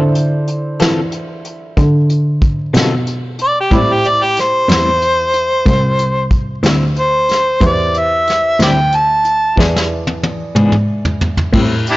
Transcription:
0.00 0.77 D3 medium
0.00 3.68 D4 medium
0.00 3.68 E4 medium
0.00 3.69 A4 soft
0.00 3.69 C5 medium
0.15 closed hi-hat medium
0.48 closed hi-hat medium
0.80 1.00 D3 medium
0.80 1.75 E3 medium
0.80 1.00 C4 medium
0.80 1.00 F4 medium
0.80 0.99 A4 medium
0.80 snare loud
0.80 closed hi-hat medium
1.12 closed hi-hat medium
1.45 closed hi-hat soft
1.77 2.72 D3 medium
1.77 kick medium
1.77 closed hi-hat medium
2.10 closed hi-hat medium
2.42 kick medium
2.42 closed hi-hat medium
2.73 3.69 B2 medium
2.73 2.94 D3 medium
2.73 2.94 C4 medium
2.73 2.94 F4 medium
2.73 2.93 A4 medium
2.73 snare loud
2.73 closed hi-hat medium
3.07 closed hi-hat medium
3.39 closed hi-hat medium
3.44 3.57 D5 medium
3.60 3.76 G4 medium
3.70 3.91 A2 medium
3.70 4.66 A2 medium
3.70 3.91 G3 medium
3.70 3.91 C4 medium
3.70 7.58 E4 medium
3.70 3.91 E4 medium
3.70 7.58 G4 soft
3.70 7.59 B5 soft
3.70 kick loud
3.70 closed hi-hat medium
3.74 7.59 C5 medium
3.74 3.95 D5 medium
3.93 4.10 G4 medium
4.05 4.26 D5 medium
4.05 closed hi-hat medium
4.24 4.38 G4 medium
4.37 6.30 C5 loud
4.37 snare soft
4.37 closed hi-hat medium
4.69 5.64 E2 medium
4.69 4.89 A2 medium
4.69 4.89 G3 medium
4.69 4.89 C4 medium
4.69 4.89 E4 medium
4.69 snare loud
4.69 closed hi-hat medium
5.02 closed hi-hat medium
5.34 closed hi-hat medium
5.66 6.61 C2 medium
5.66 kick medium
5.66 closed hi-hat medium
5.99 closed hi-hat medium
6.31 kick medium
6.31 closed hi-hat medium
6.63 7.59 D2 medium
6.63 6.84 A2 medium
6.63 6.84 G3 medium
6.63 6.84 C4 medium
6.63 6.83 E4 medium
6.63 snare loud
6.63 closed hi-hat medium
6.96 7.61 C5 medium
6.96 closed hi-hat soft
7.29 snare soft
7.29 closed hi-hat medium
7.60 8.56 E2 medium
7.60 9.53 E4 soft
7.60 9.53 G4 soft
7.60 9.54 B4 soft
7.60 9.54 C5 medium
7.60 kick loud
7.60 closed hi-hat medium
7.66 8.00 D5 medium
7.94 8.60 E5 medium
7.94 closed hi-hat soft
8.27 snare soft
8.27 closed hi-hat medium
8.59 9.55 D2 medium
8.59 8.80 A2 medium
8.59 8.80 G3 medium
8.59 8.79 C4 medium
8.59 8.79 E4 medium
8.59 8.70 D5 medium
8.59 8.72 E5 medium
8.59 8.97 G5 medium
8.59 snare loud
8.59 closed hi-hat medium
8.92 9.57 A5 medium
8.92 closed hi-hat medium
9.25 closed hi-hat medium
9.56 10.53 E2 medium
9.56 9.77 E3 medium
9.56 9.78 B3 medium
9.56 9.78 D4 medium
9.56 11.48 E4 soft
9.56 11.49 G#4 soft
9.56 9.78 G#4 medium
9.56 11.49 B4 soft
9.56 11.50 D5 medium
9.56 kick medium
9.60 snare medium
9.76 snare medium
10.07 high tom medium
10.23 high tom medium
10.55 11.50 G#2 medium
10.55 10.76 E3 medium
10.55 10.76 B3 medium
10.55 10.75 D4 medium
10.55 10.75 G#4 medium
10.55 mid tom medium
10.72 mid tom medium
11.05 floor tom medium
11.21 floor tom medium
11.37 floor tom medium
11.53 11.96 A2 medium
11.53 11.73 A2 medium
11.53 11.73 G3 medium
11.53 11.74 C4 medium
11.53 11.74 E4 medium
11.53 kick medium
11.53 crash medium
11.87 closed hi-hat medium
11.91 11.96 D4 medium
11.91 11.96 E4 medium
11.91 11.96 G4 medium

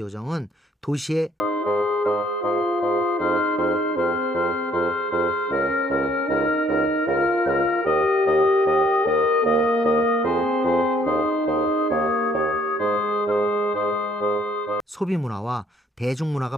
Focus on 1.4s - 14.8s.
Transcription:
1.40 1.65 D#4 soft
1.40 1.63 G#4 soft
1.40 1.64 C5 soft
1.64 1.81 G#2 soft
1.64 2.03 G#4 soft
1.64 2.16 G#4 medium
1.64 2.04 C5 soft
1.64 2.04 D#6 soft
2.04 2.21 G#2 soft
2.04 2.42 G#4 soft
2.04 2.41 C5 soft
2.04 2.42 D#6 soft
2.04 2.09 F6 soft
2.42 2.60 G#2 soft
2.42 3.20 F4 medium
2.42 2.80 G#4 soft
2.42 2.80 C5 soft
2.42 2.81 D#6 soft
2.81 2.98 G#2 soft
2.81 3.19 G#4 soft
2.81 3.18 C5 soft
2.81 3.19 D#6 soft
3.19 3.36 F2 soft
3.19 3.97 D#4 soft
3.19 3.58 G#4 soft
3.19 3.57 C5 soft
3.19 3.58 F6 soft
3.58 3.74 F2 soft
3.58 3.96 G#4 soft
3.58 3.95 C5 soft
3.58 3.96 F6 soft
3.96 4.13 F2 soft
3.96 4.72 C4 medium
3.96 4.34 G#4 soft
3.96 4.34 C5 soft
3.96 4.34 F6 soft
4.34 4.50 F2 soft
4.34 4.72 G#4 soft
4.34 4.72 C5 soft
4.34 4.72 F6 soft
4.72 4.89 F2 soft
4.72 5.10 G#4 soft
4.72 5.10 C5 soft
4.72 5.11 F6 soft
5.11 5.28 F2 soft
5.11 5.50 G#4 soft
5.11 5.49 C5 soft
5.11 5.50 F6 soft
5.50 5.66 C#2 soft
5.50 6.29 C#4 medium
5.50 5.89 A#4 soft
5.50 5.90 A#4 soft
5.50 5.89 F6 soft
5.90 6.06 C#2 soft
5.90 6.28 A#4 soft
5.90 6.28 F6 soft
6.28 6.45 C#2 soft
6.28 7.08 D#4 medium
6.28 6.67 A#4 soft
6.28 6.66 F6 soft
6.68 6.84 C#2 soft
6.68 7.06 A#4 soft
6.68 7.06 F6 soft
7.06 7.23 C#2 soft
7.06 7.84 F4 medium
7.06 7.45 A#4 soft
7.06 7.46 A#4 soft
7.06 7.45 F6 soft
7.45 7.62 C#2 medium
7.45 7.85 A#4 soft
7.45 7.86 A#4 soft
7.45 7.85 F6 soft
7.45 7.50 G6 soft
7.85 8.01 D#2 soft
7.85 9.07 G4 medium
7.85 8.25 A#4 soft
7.85 8.25 D#5 medium
7.85 8.25 D#6 soft
8.26 8.42 D#2 medium
8.26 8.65 A#4 soft
8.26 8.66 D#5 soft
8.26 8.65 D#6 soft
8.66 8.82 D#2 medium
8.66 9.05 A#4 soft
8.66 9.05 D#5 soft
8.66 9.05 D#6 soft
9.05 9.22 D#2 soft
9.05 9.46 A#4 medium
9.05 9.44 A#4 soft
9.05 9.45 D#5 soft
9.05 9.44 D#6 soft
9.44 9.61 D#2 medium
9.44 10.27 A#3 medium
9.44 9.83 A#4 soft
9.44 9.84 D#5 soft
9.44 9.83 D#6 soft
9.84 10.01 D#2 medium
9.84 10.24 A#4 soft
9.84 10.24 D#5 soft
9.84 10.23 D#6 soft
10.24 10.40 F2 medium
10.24 11.09 C4 medium
10.24 10.65 G#4 soft
10.24 10.64 C5 medium
10.24 10.64 G#5 medium
10.64 10.80 F2 soft
10.64 11.06 G#4 soft
10.64 10.94 C5 soft
10.64 11.05 G#5 soft
11.05 11.22 D#2 soft
11.05 11.93 D#4 medium
11.05 11.36 G#4 soft
11.05 11.46 C5 soft
11.05 11.29 D#6 soft
11.46 11.63 D#2 soft
11.46 11.90 G#4 soft
11.46 11.89 C5 soft
11.46 11.90 D#6 soft
11.90 12.06 D#2 soft
11.90 12.49 A#3 medium
11.90 12.34 G4 soft
11.90 12.33 C#5 soft
11.90 12.34 D#6 soft
12.33 12.50 D#2 soft
12.33 12.80 G4 soft
12.33 12.79 C#5 soft
12.33 12.79 D#6 soft
12.79 12.96 G#2 soft
12.79 14.63 G#3 soft
12.79 13.27 G#4 soft
12.79 13.26 C5 soft
12.79 13.27 D#6 soft
13.26 13.43 G#2 soft
13.26 13.74 G#4 soft
13.26 13.73 C5 soft
13.26 13.32 F6 soft
13.31 13.74 D#6 soft
13.74 13.90 G#2 soft
13.74 14.20 G#4 soft
13.74 14.20 C5 soft
13.74 14.21 D#6 soft
14.21 14.37 G#2 soft
14.21 14.66 G#4 soft
14.21 14.66 C5 soft
14.21 14.66 D#6 soft
14.67 14.80 G#2 soft
14.67 14.80 G#4 soft
14.67 14.80 C5 soft
14.67 14.80 D#6 soft

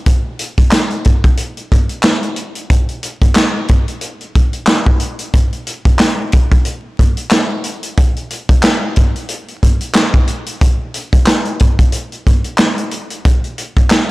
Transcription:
0.06 kick loud
0.06 closed hi-hat loud
0.39 closed hi-hat medium
0.58 kick medium
0.58 closed hi-hat medium
0.71 snare loud
0.71 clap medium
0.71 closed hi-hat loud
0.90 closed hi-hat soft
1.05 kick medium
1.05 closed hi-hat medium
1.24 kick medium
1.24 closed hi-hat soft
1.37 closed hi-hat medium
1.57 closed hi-hat soft
1.72 kick medium
1.72 closed hi-hat medium
1.89 closed hi-hat soft
2.03 snare loud
2.03 clap medium
2.03 closed hi-hat medium
2.23 closed hi-hat soft
2.36 closed hi-hat medium
2.55 closed hi-hat medium
2.70 kick loud
2.70 closed hi-hat loud
2.89 closed hi-hat soft
3.03 closed hi-hat medium
3.22 kick medium
3.22 closed hi-hat medium
3.35 snare loud
3.35 clap medium
3.35 closed hi-hat medium
3.68 kick medium
3.68 closed hi-hat medium
3.88 closed hi-hat soft
4.01 closed hi-hat medium
4.21 closed hi-hat soft
4.35 kick medium
4.35 closed hi-hat medium
4.53 closed hi-hat soft
4.67 snare loud
4.67 clap medium
4.67 closed hi-hat medium
4.86 kick loud
5.00 closed hi-hat medium
5.19 closed hi-hat medium
5.33 kick loud
5.33 closed hi-hat loud
5.53 closed hi-hat soft
5.67 closed hi-hat medium
5.85 kick loud
5.85 closed hi-hat medium
5.99 snare loud
5.99 clap medium
5.99 closed hi-hat loud
6.32 kick loud
6.32 closed hi-hat medium
6.52 kick medium
6.52 closed hi-hat soft
6.65 closed hi-hat medium
6.99 kick medium
6.99 closed hi-hat medium
7.17 closed hi-hat soft
7.31 snare loud
7.31 clap medium
7.31 closed hi-hat medium
7.64 closed hi-hat medium
7.83 closed hi-hat medium
7.98 kick loud
7.98 closed hi-hat loud
8.16 closed hi-hat soft
8.30 closed hi-hat medium
8.49 kick medium
8.49 closed hi-hat medium
8.63 snare loud
8.63 clap medium
8.63 closed hi-hat loud
8.96 kick medium
8.96 closed hi-hat medium
9.16 closed hi-hat soft
9.29 closed hi-hat medium
9.48 closed hi-hat soft
9.63 kick medium
9.63 closed hi-hat medium
9.81 closed hi-hat soft
9.94 snare loud
9.94 clap loud
9.94 closed hi-hat medium
10.14 kick loud
10.14 closed hi-hat soft
10.27 closed hi-hat medium
10.46 closed hi-hat medium
10.61 kick loud
10.61 closed hi-hat loud
10.94 closed hi-hat medium
11.13 kick medium
11.13 closed hi-hat medium
11.26 snare loud
11.26 clap medium
11.26 closed hi-hat loud
11.45 closed hi-hat soft
11.59 kick loud
11.59 closed hi-hat medium
11.79 kick medium
11.79 closed hi-hat soft
11.92 closed hi-hat medium
12.12 closed hi-hat soft
12.27 kick medium
12.27 closed hi-hat medium
12.44 closed hi-hat soft
12.58 snare loud
12.58 clap medium
12.58 closed hi-hat medium
12.78 closed hi-hat soft
12.91 closed hi-hat medium
13.10 closed hi-hat medium
13.25 kick loud
13.25 closed hi-hat loud
13.44 closed hi-hat soft
13.58 closed hi-hat medium
13.77 kick loud
13.77 closed hi-hat medium
13.90 snare loud
13.90 clap medium
13.90 closed hi-hat loud

